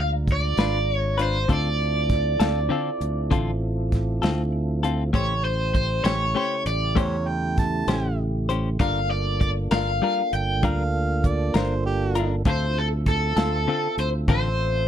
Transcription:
Already playing: D2 G#3 D4 F4 A#5
0.00 F5
0.28 kick, closed hi-hat
0.32 D5
0.57 G#1 D4 F4 B4, snare, closed hi-hat
0.94 C#5
1.18 D4 F4 B4, closed hi-hat
1.22 C5
1.48 D2 D3 C4 E4 F4 A4, kick, closed hi-hat
1.53 D5
2.10 kick, snare, closed hi-hat
2.40 D2 C4 F4 A4, snare, closed hi-hat
2.69 D3 C4 F4 A4
3.01 D2, closed hi-hat
3.31 A1 D3 C4 F4 A4, kick, closed hi-hat
3.92 kick, snare, closed hi-hat
4.22 D2 C4 F4 A4, snare, closed hi-hat
4.83 C4 F4 A4, closed hi-hat
5.13 A1 C#3 A3 C#4 E4 G4 C5 C#5, kick, closed hi-hat
5.45 C5
5.75 C5, kick, closed hi-hat
6.04 A1 C#4 G4 C5 C#5, snare, closed hi-hat
6.35 A3 C#4 G4 C5
6.66 A1 D5, closed hi-hat
6.95 E2 A3 C#4 G4 C5 C#5, kick, closed hi-hat
7.28 G5
7.58 A5, kick, snare, closed hi-hat
7.88 A1 C#4 G4 C5, snare, closed hi-hat
8.49 C#4 G4 C5, closed hi-hat
8.80 G3 A#3 D4 F4 A4 A#4 F5, kick, closed hi-hat
9.11 D5
9.41 D5, kick, closed hi-hat
9.71 G1 D4 F4 A#4 F5, snare, closed hi-hat
10.02 G3 D4 F4 A#4
10.33 G1 G5, closed hi-hat
10.63 D2 G3 D4 F4 A#4 F5, kick, closed hi-hat
11.24 D5, kick, closed hi-hat
11.54 G1 D4 F4 A#4 C5, snare, closed hi-hat
11.86 G4
12.15 D4 F4 A#4, closed hi-hat
12.45 D2 D3 C4 F4 A4 E5, kick, closed hi-hat
12.50 C5
12.79 A4
13.06 A4, kick, snare, closed hi-hat
13.37 D2 C4 F4 A4, snare, closed hi-hat
13.67 D3 C4 F4 A4
13.98 D2 C5, closed hi-hat
14.28 A1 D3 C4 F4 A4 C5, kick, closed hi-hat

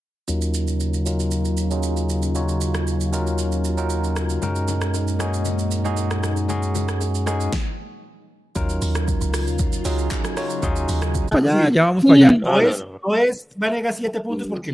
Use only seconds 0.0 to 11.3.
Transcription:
0.28 D#2 C#3 F#3 C#4 D#4 F4 A#4, shaker
0.42 shaker
0.54 shaker
0.68 shaker
0.80 shaker
0.94 shaker
1.05 F#3 C#4 D#4 F4 A#4, shaker
1.20 shaker
1.31 shaker
1.45 shaker
1.57 shaker
1.71 F#3 C#4 D#4 F4 G#4, shaker
1.83 shaker
1.97 shaker
2.09 shaker
2.23 shaker
2.35 F#3 C#4 D#4 F4 C#5, shaker
2.49 shaker
2.61 shaker
2.75 cross-stick, shaker
2.87 shaker
3.01 shaker
3.12 F#3 C#4 D#4 F4 A#4, shaker
3.27 shaker
3.38 shaker
3.52 shaker
3.65 shaker
3.77 F#3 C#4 D#4 F4 A#4, shaker
3.90 shaker
4.04 shaker
4.16 cross-stick, shaker
4.30 shaker
4.42 F#2 A#2 G#3 C#4 D#4 F#4 A#4, low conga, shaker
4.55 shaker
4.68 low bongo, low conga, shaker
4.81 cross-stick, shaker
4.94 high bongo, shaker
5.08 shaker
5.19 G#3 C#4 D#4 F#4 G#4, cross-stick, high bongo, low bongo, shaker
5.34 shaker
5.45 low conga, shaker
5.59 shaker
5.71 shaker
5.84 G#3 C#4 D#4 F#4 G#4, low bongo, shaker
5.97 high bongo, shaker
6.11 cross-stick, shaker
6.23 cross-stick, shaker
6.36 high bongo, shaker
6.49 G#3 C#4 D#4 F#4 G#4, low conga, shaker
6.63 shaker
6.75 low bongo, low conga, shaker
6.89 cross-stick, shaker
7.01 high bongo, shaker
7.15 shaker
7.26 G#3 C#4 D#4 F#4 G#4, cross-stick, high bongo, low bongo, shaker
7.41 shaker
7.53 kick, snare
8.55 D#2 C#3 F#3 C#4 D#4 F4 A#4, kick, shaker
8.69 shaker
8.82 D#2, open hi-hat, shaker
8.95 cross-stick, shaker
9.08 kick, shaker
9.21 C#2, shaker
9.34 cross-stick, open hi-hat, shaker
9.47 D#2, shaker
9.59 kick, shaker
9.73 shaker
9.85 C#2 F#3 C#4 D#4 F4 G#4, open hi-hat, shaker
9.98 shaker
10.11 kick, clap, shaker
10.25 cross-stick, shaker
10.36 F#3 C#4 D#4 F4 C#5, cross-stick, open hi-hat, shaker
10.50 shaker
10.62 D#2 F#3 C#4 D#4 F4 G#4, kick, shaker
10.76 shaker
10.89 D#2, open hi-hat, shaker
11.02 cross-stick, shaker
11.15 kick, shaker
11.28 C#2

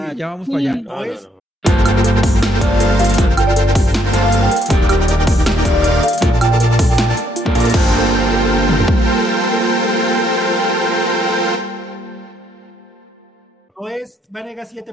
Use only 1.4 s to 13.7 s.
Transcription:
1.64 G1 G3 A#3 F4 A4 A#4 C5 G5 A5, kick, closed hi-hat
1.85 F4, closed hi-hat, high woodblock
2.04 A4, closed hi-hat
2.23 G4, kick, open hi-hat
2.42 F4, snare, closed hi-hat, high woodblock
2.59 G3 A#3 F4 A4 A#4 C5 D5 F5 A5, kick, closed hi-hat
2.63 C5
2.71 D5
2.80 A4, closed hi-hat
2.99 G4 F5, closed hi-hat
3.04 closed hi-hat
3.10 closed hi-hat
3.14 G3 F4, closed hi-hat
3.18 F4 A4 A#4 C5 G5, kick, closed hi-hat
3.37 F4 G5, closed hi-hat, high woodblock
3.47 D5
3.56 A4, closed hi-hat
3.75 G4, kick, open hi-hat
3.94 F4, snare, closed hi-hat
4.12 G1 G3 A#3 F4 A4 A#4 C5 F5 A5, closed hi-hat
4.23 F5
4.32 A4, closed hi-hat
4.42 G5
4.51 D#3 G4 A#4 D5 G5, closed hi-hat
4.56 closed hi-hat
4.62 closed hi-hat
4.66 D#3 D#4, closed hi-hat
4.70 D#1 D#4 G4 A#4 D5 G5, kick, closed hi-hat
4.89 G4, closed hi-hat, high woodblock
5.08 D5, closed hi-hat
5.27 A#4, kick, open hi-hat
5.46 G4, snare, closed hi-hat, high woodblock
5.64 D#1 D#3 D#4 G4 A#4 D5 F5, kick, closed hi-hat
5.75 D5
5.84 D5, closed hi-hat
6.03 A4 F5, closed hi-hat
6.08 closed hi-hat
6.13 closed hi-hat
6.18 A#3, closed hi-hat
6.22 A#1 F4 A4 A#4 D5 A5, kick, closed hi-hat
6.41 F4 G5, closed hi-hat, high woodblock
6.60 A#4, closed hi-hat
6.79 A4, kick, open hi-hat
6.89 G5
6.98 F4 G5, snare, closed hi-hat
7.17 A5, closed hi-hat
7.27 D5
7.36 F4, closed hi-hat
7.45 A#3 F4 A4 D5, kick
7.55 A#1 F4 A4 A#4 D5 F5 A#5, closed hi-hat
7.60 closed hi-hat
7.65 A#4, closed hi-hat
7.70 G3 F4, closed hi-hat
7.74 G1 G3 A#3 F4 A4 A#4 C5 G5 A5, kick, crash
8.69 mid tom
8.79 floor tom
8.88 kick

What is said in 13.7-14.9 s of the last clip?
no, es Vanegas siete